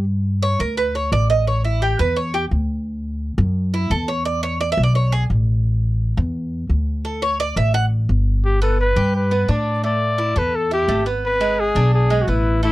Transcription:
Already playing: upright bass G2
0.42 cuban tres C#5
0.59 upright bass D2, cuban tres A#4
0.77 cuban tres B4
0.95 cuban tres C#5
1.12 upright bass A1, cuban tres D5
1.30 cuban tres D#5
1.47 cuban tres C#5
1.64 cuban tres E4
1.82 cuban tres G4
1.99 upright bass E2, cuban tres B4
2.16 cuban tres C#5
2.34 cuban tres G4
2.51 upright bass D2
3.38 upright bass F#2
3.74 cuban tres E4
3.90 upright bass E2, cuban tres A4
4.08 cuban tres C#5
4.25 cuban tres D5
4.43 cuban tres C#5
4.61 cuban tres D5
4.72 cuban tres E5
4.77 upright bass B1
4.83 cuban tres D5
4.95 cuban tres C#5
5.12 cuban tres G#4
5.30 upright bass A1
6.17 upright bass E2
6.69 upright bass D2
7.05 cuban tres A4
7.22 cuban tres C#5
7.40 cuban tres D5
7.56 upright bass A1, cuban tres E5
7.74 cuban tres F#5
8.09 upright bass G1
8.45 trumpet G4
8.62 cuban tres B3, trumpet A4
8.81 trumpet B4
8.96 upright bass G2, cuban tres G4
9.16 trumpet B4
9.31 cuban tres B3
9.49 upright bass A2, cuban tres D4, trumpet D5
9.84 cuban tres A3, trumpet D5
10.18 cuban tres E4
10.36 upright bass E2, cuban tres A4, trumpet B4
10.56 trumpet A4
10.71 cuban tres E4, trumpet G4
10.88 upright bass G#1, cuban tres A3
11.06 cuban tres B3
11.26 trumpet B4
11.41 cuban tres G#3
11.60 trumpet G#4
11.75 upright bass B1, cuban tres D4
11.94 trumpet G#4
12.10 cuban tres G#3
12.22 trumpet F#4
12.27 upright bass A1, cuban tres B3, trumpet E4
12.63 cuban tres A3, trumpet E4

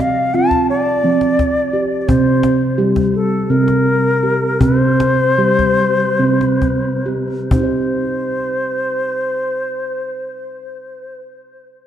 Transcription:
Already playing: steel tongue drum F3 C4
0.00 bansuri F5
0.16 cajon slap
0.34 steel tongue drum C4 F4, bansuri A5, cajon slap
0.51 cajon bass, cajon slap
0.70 bansuri D5
1.04 steel tongue drum F3 C4
1.21 cajon slap
1.39 cajon bass, cajon slap
1.73 steel tongue drum G4, cajon slap
2.01 bansuri D5
2.08 steel tongue drum C3 C4, bansuri C5, cajon bass
2.27 cajon slap
2.43 cajon slap
2.61 cajon slap
2.78 steel tongue drum G3 G4, cajon slap
2.96 cajon bass, cajon slap
3.15 bansuri A4
3.50 steel tongue drum C3 C4, bansuri A#4
3.68 cajon slap
3.87 cajon slap
4.23 steel tongue drum G4, cajon slap
4.60 steel tongue drum C3 C4, bansuri B4, cajon bass
4.78 bansuri C5
5.00 cajon slap
5.38 steel tongue drum G3 G4, cajon slap
5.59 cajon bass, cajon slap
5.99 cajon slap
6.19 steel tongue drum C3 C4, cajon slap
6.41 cajon slap
6.62 cajon bass, cajon slap
7.06 steel tongue drum G4, cajon slap
7.28 cajon slap
7.51 steel tongue drum C4, bansuri C5, cajon bass
7.55 steel tongue drum D#4
7.59 steel tongue drum G4
7.63 steel tongue drum C5

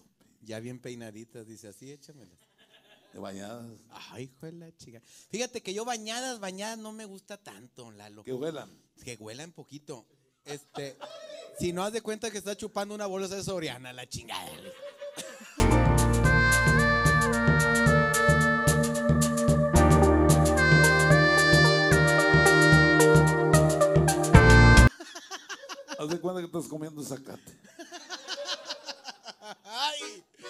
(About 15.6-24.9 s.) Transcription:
Already playing: grand piano F3 A#3 C4 D#4 F4 G4 A4
15.69 fretless electric bass A#1, grand piano F3 A#3 C4 D4 A5, analog synth pad A#3 D5 A5, synth texture D5, shaker
15.86 low conga
15.98 shaker
16.13 shaker
16.24 muted trumpet C5, low conga, shaker
16.52 shaker
16.67 low conga, shaker
16.78 muted trumpet D5, shaker
17.05 low conga, shaker
17.21 shaker
17.27 muted trumpet C5
17.32 muted trumpet A#4, shaker
17.48 low conga
17.60 shaker
17.75 shaker
17.86 muted trumpet A4, low conga, shaker
18.14 muted trumpet A4, shaker
18.28 low conga, shaker
18.41 shaker
18.67 low conga, shaker
18.83 shaker
18.95 shaker
19.09 low conga
19.22 shaker
19.37 shaker
19.48 low conga, shaker
19.73 fretless electric bass D#2, analog synth pad D#3 F4 G4, grand piano F3 A#3 D4 D#4 G4, shaker
19.90 low conga, shaker
20.02 synth pluck G4, shaker
20.29 low conga, shaker
20.45 shaker
20.57 muted trumpet C5, shaker
20.72 low conga
20.83 synth pluck A#4, shaker
20.99 shaker
21.10 synth pluck D5, muted trumpet D5, low conga, shaker
21.37 synth pluck G4, shaker
21.53 low conga, shaker
21.64 synth pluck A#4, shaker
21.92 muted trumpet A#4, low conga, shaker
22.08 shaker
22.18 synth pluck D5, shaker
22.34 low conga
22.45 synth pluck G4, shaker
22.61 shaker
22.72 low conga, shaker
22.99 synth pluck A#4, shaker
23.15 low conga, shaker
23.27 shaker
23.53 synth pluck D#5, low conga, shaker
23.69 shaker
23.81 synth pluck D5, shaker
23.96 low conga
24.08 synth pluck G5, shaker
24.24 shaker
24.33 fretless electric bass A#1, grand piano F3 A#3 C4 D4 A4, analog synth pad A#3 D4 A5, synth pluck A4, muted trumpet C5, kick, low conga, shaker
24.50 closed hi-hat, shaker
24.77 fretless electric bass A#1, closed hi-hat, shaker

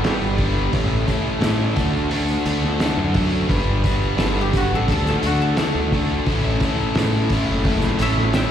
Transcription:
Already playing: koto F#4 A4
0.03 overdriven electric guitar G3 B3 D4 B4, koto E4 G4, snare, open hi-hat
0.21 fingered electric bass G1
0.37 overdriven electric guitar G3 B3 D4 B4, kick, open hi-hat
0.72 fingered electric bass A1, overdriven electric guitar A2 A3 C#4 E4 A4, kick, open hi-hat, tambourine
1.06 overdriven electric guitar A2 A3 C#4 E4 A4, kick, open hi-hat, tambourine
1.27 tambourine
1.39 overdriven electric guitar A2 A3 C#4 E4 A4, fingered electric bass A2, snare, open hi-hat
1.44 tambourine
1.75 fingered electric bass D2, overdriven electric guitar D3 D4 F#4 A4, kick, open hi-hat, tambourine
1.96 tambourine
2.10 overdriven electric guitar D3 D4 F#4 A4, open hi-hat
2.28 tambourine
2.45 fingered electric bass D2, overdriven electric guitar D3 D4 F#4 A4, open hi-hat, tambourine
2.64 snare
2.80 overdriven electric guitar D3 D4 F#4 A4, snare, open hi-hat, tambourine
2.97 fingered electric bass F#2
3.14 overdriven electric guitar D3 D4 F#4 A4, kick, open hi-hat
3.35 tambourine
3.48 fingered electric bass G1, overdriven electric guitar G3 B3 D4 B4, kick, open hi-hat
3.52 tambourine
3.83 overdriven electric guitar G3 B3 D4 B4, kick, open hi-hat, tambourine
4.03 tambourine
4.17 fingered electric bass G1, overdriven electric guitar G3 B3 D4 B4, koto A4, snare, open hi-hat, tambourine
4.41 koto G4
4.52 overdriven electric guitar G3 B3 D4 B4, kick, open hi-hat, tambourine
4.57 koto F#4
4.71 fingered electric bass A1
4.75 koto A4
4.87 fingered electric bass D2, overdriven electric guitar D3 D4 F#4 A4, kick, open hi-hat
4.92 koto A4
5.05 koto A4, snare, tambourine
5.22 fingered electric bass D2, overdriven electric guitar D3 D4 F#4 A4, open hi-hat, tambourine
5.26 koto F#4
5.42 koto A4
5.57 overdriven electric guitar D3 D4 F#4 A4, koto A4, snare, open hi-hat, tambourine
5.75 fingered electric bass D2
5.92 overdriven electric guitar D3 D4 F#4 A4, kick, open hi-hat
6.09 tambourine
6.26 fingered electric bass A1, overdriven electric guitar A2 A3 C#4 E4 A4, kick, open hi-hat, tambourine
6.60 overdriven electric guitar A2, kick, open hi-hat, tambourine
6.64 overdriven electric guitar A3 C#4 E4 A4
6.81 tambourine
6.95 fingered electric bass A2, overdriven electric guitar A2 A3 C#4 E4 A4, snare, open hi-hat, tambourine
7.30 overdriven electric guitar A2 A3 C#4 E4, kick, open hi-hat, tambourine
7.34 overdriven electric guitar A4
7.48 fingered electric bass F#1
7.65 overdriven electric guitar A2 A3 C#4 E4 A4, kick, open hi-hat
7.82 snare, tambourine
7.99 fingered electric bass A1, overdriven electric guitar A2 A3 C#4 E4 A4, koto C#5 E5, open hi-hat, tambourine
8.18 snare
8.33 overdriven electric guitar A2 A3 C#4 E4 A4, koto E5 G5, snare, open hi-hat, tambourine

